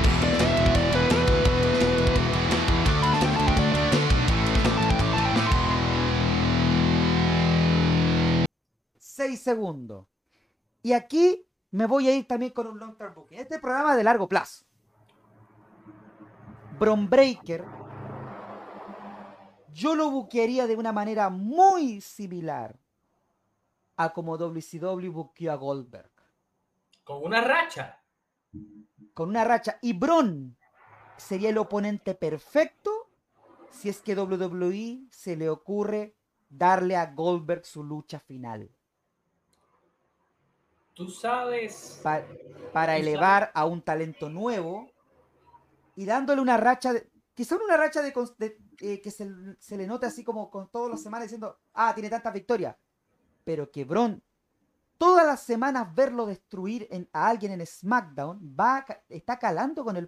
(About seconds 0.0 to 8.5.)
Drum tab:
CC |x---------------|----------------|----------------|--------------x-|
RD |--x-x-x-x-x-x-x-|x-x-x-x-x-x-x-x-|x-x-x-x-x-x-x-x-|x-x-x-x-x-x-----|
SD |---oo-------o---|---oo-------o---|---ooo------o---|---oo-------o---|
BD |o------oo-----o-|o------oo-----o-|o------oo-----o-|o--o---oo-----o-|

CC |----------------|----------------|
RD |----------------|----------------|
SD |----------------|----------------|
BD |----------------|----------------|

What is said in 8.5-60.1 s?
6 segundos. Y aquí me voy a ir también con un long term booking. Este programa de largo plazo. Bron Breaker, yo lo buquearía de una manera muy similar a como WCW buqueó a Goldberg. Con una racha. Con una racha. Y Bron sería el oponente perfecto si es que WWE se le ocurre darle a Goldberg su lucha final. Tú sabes. para elevar a un talento nuevo y dándole una racha de. Quizá una racha de, eh, que se, se, le note así como con todas las semanas diciendo, ah, tiene tantas victorias. Pero que Bron, todas las semanas verlo destruir en, a alguien en SmackDown, va, está calando con el